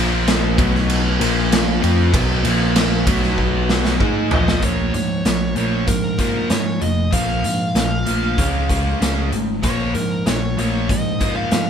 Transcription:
0.00 0.54 A#1 loud
0.00 0.58 A#2 medium
0.00 0.58 F3 medium
0.00 0.58 A#3 loud
0.27 snare loud
0.27 ride medium
0.58 1.16 B1 medium
0.58 1.20 B2 medium
0.58 1.20 F#3 medium
0.58 1.20 B3 medium
0.58 kick loud
0.58 ride medium
0.75 snare soft
0.90 ride loud
1.20 1.79 A#1 loud
1.20 1.82 A#2 medium
1.20 1.81 F3 medium
1.20 1.82 A#3 loud
1.20 ride medium
1.52 snare loud
1.52 ride loud
1.82 2.12 F2 loud
1.82 2.12 F3 medium
1.82 2.13 C4 loud
1.82 2.13 F4 medium
1.82 ride medium
2.13 2.43 B1 medium
2.13 2.43 B2 medium
2.13 2.44 F#3 loud
2.13 2.44 B3 loud
2.13 kick loud
2.13 ride loud
2.44 3.03 A#1 loud
2.44 3.06 A#2 medium
2.44 3.06 F3 medium
2.44 3.06 A#3 loud
2.44 ride medium
2.76 snare loud
2.76 ride loud
3.07 3.96 B1 medium
3.07 3.99 B2 medium
3.07 4.00 F#3 loud
3.07 4.00 B3 medium
3.07 kick loud
3.07 ride medium
3.23 snare soft
3.38 kick medium
3.69 snare medium
3.85 snare medium
4.00 4.29 G#2 medium
4.00 4.30 G#3 medium
4.00 4.31 D#4 loud
4.00 4.31 G#4 loud
4.00 kick medium
4.31 4.61 A#1 loud
4.31 4.61 A#2 medium
4.31 4.62 F3 loud
4.31 4.62 A#3 loud
4.31 4.64 D#5 medium
4.31 floor tom loud
4.48 snare medium
4.62 4.90 A#1 medium
4.62 4.92 A#2 medium
4.62 4.92 F3 loud
4.62 4.93 A#3 medium
4.62 4.93 C#5 medium
4.62 kick loud
4.62 closed hi-hat medium
4.94 5.21 G#2 medium
4.94 5.22 A#2 medium
4.94 5.22 F3 medium
4.94 5.53 C#5 medium
4.94 closed hi-hat medium
5.25 5.52 A#1 medium
5.25 5.53 A#2 medium
5.25 5.54 F3 medium
5.25 snare loud
5.25 closed hi-hat medium
5.55 5.84 A#1 medium
5.55 5.85 A#2 medium
5.55 5.86 F3 medium
5.55 5.86 A#3 medium
5.55 5.86 C#5 medium
5.55 closed hi-hat medium
5.87 6.42 G#2 medium
5.87 6.16 A#2 medium
5.87 6.16 F3 medium
5.87 6.19 A#4 medium
5.87 kick loud
5.87 closed hi-hat medium
6.18 6.48 A#2 medium
6.18 6.49 F3 loud
6.18 6.49 A#3 loud
6.18 6.51 A#4 medium
6.18 kick medium
6.18 closed hi-hat medium
6.49 6.78 G#2 medium
6.49 6.78 A#2 medium
6.49 6.78 F3 medium
6.49 6.83 C#5 medium
6.49 snare loud
6.49 closed hi-hat medium
6.80 7.09 F1 medium
6.80 7.09 A#2 medium
6.80 7.09 F3 medium
6.80 7.11 D#5 loud
6.80 closed hi-hat medium
7.11 7.40 A#1 medium
7.11 7.41 A#2 medium
7.11 7.42 F3 medium
7.11 7.42 A#3 loud
7.11 9.29 F5 medium
7.11 kick loud
7.11 closed hi-hat medium
7.44 7.72 G#2 medium
7.44 7.72 A#2 medium
7.44 7.72 F3 medium
7.44 closed hi-hat medium
7.75 8.02 A#1 medium
7.75 8.04 A#2 medium
7.75 8.04 F3 medium
7.75 snare loud
7.75 closed hi-hat medium
8.06 8.35 A#1 medium
8.06 8.36 A#2 medium
8.06 8.37 F3 medium
8.06 8.37 A#3 medium
8.06 closed hi-hat medium
8.38 8.93 C#2 medium
8.38 8.68 C#3 medium
8.38 8.68 G#3 medium
8.38 8.68 C#4 medium
8.38 kick loud
8.38 closed hi-hat medium
8.69 8.99 C#3 medium
8.69 9.00 G#3 medium
8.69 9.00 C#4 medium
8.69 kick medium
8.69 closed hi-hat medium
9.01 9.29 C#2 medium
9.01 9.30 C#3 medium
9.01 9.31 G#3 medium
9.01 9.31 C#4 loud
9.01 snare loud
9.01 closed hi-hat medium
9.32 9.60 G#1 medium
9.32 9.61 C#3 medium
9.32 9.61 G#3 medium
9.32 closed hi-hat medium
9.63 9.91 A#1 medium
9.63 9.93 A#2 medium
9.63 9.94 F3 medium
9.63 9.94 A#3 loud
9.63 9.94 C#5 medium
9.63 kick loud
9.63 closed hi-hat medium
9.94 10.22 G#2 medium
9.94 10.24 A#2 medium
9.94 10.24 F3 medium
9.94 10.24 A#4 medium
9.94 closed hi-hat medium
10.26 10.54 A#1 medium
10.26 10.55 A#2 medium
10.26 10.55 F3 medium
10.26 10.58 C#5 medium
10.26 snare loud
10.26 closed hi-hat medium
10.58 10.85 A#1 medium
10.58 10.88 A#2 medium
10.58 10.88 F3 medium
10.58 10.88 A#3 medium
10.58 10.91 C#5 medium
10.58 closed hi-hat medium
10.89 11.44 G#2 medium
10.89 11.18 A#2 medium
10.89 11.18 F3 medium
10.89 11.34 D#5 medium
10.89 kick loud
10.89 closed hi-hat medium
11.20 11.50 A#2 medium
11.20 11.51 F3 medium
11.20 11.51 A#3 loud
11.20 kick medium
11.20 closed hi-hat medium
11.36 11.70 F5 medium
11.51 11.70 G#2 medium
11.51 11.70 A#2 medium
11.51 11.70 F3 medium
11.51 snare loud
11.51 closed hi-hat medium

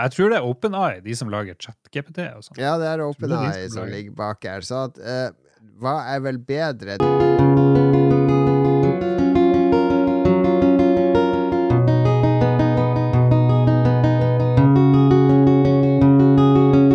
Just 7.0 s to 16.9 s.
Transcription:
7.00 7.37 C#3 medium
7.00 7.74 B3 medium
7.00 7.20 F4 medium
7.00 8.27 G#4 medium
7.20 7.56 F4 medium
7.39 8.90 C#3 medium
7.57 7.93 F4 soft
7.75 8.09 B3 soft
7.93 8.64 F4 medium
8.11 8.45 B3 medium
8.29 8.90 G#4 medium
8.47 8.90 B3 soft
8.65 9.01 F4 medium
8.83 10.25 F#3 medium
9.01 9.34 F4 medium
9.18 9.53 C#4 medium
9.35 10.06 F4 medium
9.54 9.89 C#4 medium
9.72 11.14 A#4 medium
9.90 10.61 C#4 medium
10.07 10.43 F4 soft
10.25 12.08 F#3 medium
10.44 10.78 F4 soft
10.62 10.96 C#4 soft
10.79 11.51 F4 medium
10.97 11.32 C#4 medium
11.15 11.76 A#4 medium
11.33 11.77 C#4 soft
11.52 11.77 F4 soft
11.70 13.12 B2 medium
11.88 12.22 D#4 medium
12.05 13.49 G#4 medium
12.23 12.58 D#4 medium
12.41 12.76 B3 medium
12.59 12.95 D#4 medium
12.77 13.84 B3 medium
12.96 13.30 D#4 soft
13.13 14.64 B2 medium
13.31 13.66 D#4 medium
13.49 14.79 G#4 soft
13.67 14.02 D#4 medium
13.85 14.20 B3 medium
14.04 14.39 D#4 medium
14.21 14.64 B3 medium
14.40 14.65 D#4 medium
14.57 16.00 C#3 medium
14.76 15.10 F#4 medium
14.94 16.36 G#4 medium
15.11 15.46 F#4 medium
15.29 15.64 C#4 medium
15.47 15.83 F#4 medium
15.65 16.72 C#4 medium
15.83 16.19 F#4 medium
16.01 16.94 C#3 medium
16.20 16.55 F#4 medium
16.38 16.94 G#4 medium
16.55 16.90 F#4 medium
16.73 16.94 C#4 medium
16.91 16.94 F#4 medium

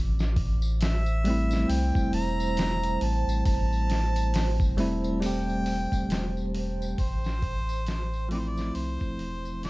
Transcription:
0.00 1.65 A1 loud
0.00 9.69 C5 medium
0.19 snare medium
0.19 tambourine soft
0.36 kick medium
0.36 open hi-hat medium
0.62 tambourine medium
0.81 1.72 E5 medium
0.81 snare loud
0.81 open hi-hat medium
0.81 tambourine medium
1.06 tambourine soft
1.24 4.73 G3 medium
1.24 4.74 A3 medium
1.24 4.75 C4 medium
1.24 open hi-hat medium
1.24 triangle medium
1.30 4.76 E4 loud
1.51 snare soft
1.51 tambourine medium
1.69 1.92 C2 medium
1.69 2.13 G5 loud
1.69 open hi-hat medium
1.69 tambourine medium
1.95 kick medium
1.95 tambourine soft
2.13 2.98 E1 medium
2.13 3.04 A#5 loud
2.13 open hi-hat medium
2.40 tambourine medium
2.57 snare loud
2.57 open hi-hat medium
2.57 tambourine medium
2.83 closed hi-hat soft
2.83 tambourine soft
3.01 3.24 A1 loud
3.01 3.45 A5 loud
3.01 open hi-hat medium
3.27 3.43 A1 medium
3.27 tambourine medium
3.45 4.79 A1 loud
3.45 4.74 A5 loud
3.45 kick loud
3.45 open hi-hat medium
3.45 tambourine medium
3.72 tambourine soft
3.90 snare medium
3.90 open hi-hat medium
4.16 closed hi-hat soft
4.16 tambourine medium
4.34 snare loud
4.34 open hi-hat medium
4.34 tambourine medium
4.60 kick loud
4.60 tambourine soft
4.77 5.87 E1 medium
4.77 5.17 G3 medium
4.77 5.18 A3 medium
4.77 5.18 C4 medium
4.77 5.19 E4 loud
4.77 open hi-hat medium
5.04 tambourine medium
5.04 triangle medium
5.20 6.95 G3 medium
5.20 6.96 A3 medium
5.20 6.97 C4 medium
5.20 6.51 G5 loud
5.20 open hi-hat loud
5.20 tambourine medium
5.26 6.98 G4 medium
5.49 tambourine soft
5.66 open hi-hat medium
5.92 6.95 E1 loud
5.92 kick medium
5.92 tambourine medium
6.10 snare loud
6.10 open hi-hat medium
6.10 tambourine medium
6.37 tambourine soft
6.55 open hi-hat medium
6.82 tambourine medium
6.98 8.71 A1 loud
6.98 8.27 C5 loud
6.98 kick loud
6.98 open hi-hat medium
6.98 tambourine medium
7.24 snare medium
7.24 tambourine soft
7.42 kick medium
7.42 open hi-hat medium
7.69 tambourine medium
7.87 snare loud
7.87 open hi-hat medium
7.87 tambourine medium
8.14 tambourine soft
8.29 9.69 F3 medium
8.29 9.69 A3 medium
8.29 9.69 C4 medium
8.29 8.40 D5 loud
8.29 open hi-hat medium
8.29 triangle medium
8.35 9.69 E4 loud
8.35 8.50 C5 medium
8.48 8.76 D5 loud
8.57 snare soft
8.57 tambourine medium
8.75 8.98 C2 medium
8.75 9.63 C5 loud
8.75 open hi-hat medium
8.75 tambourine medium
9.00 kick loud
9.00 tambourine soft
9.19 9.69 E1 medium
9.19 open hi-hat medium
9.45 tambourine medium
9.63 9.69 D5 loud
9.63 snare loud
9.63 open hi-hat medium
9.63 tambourine medium

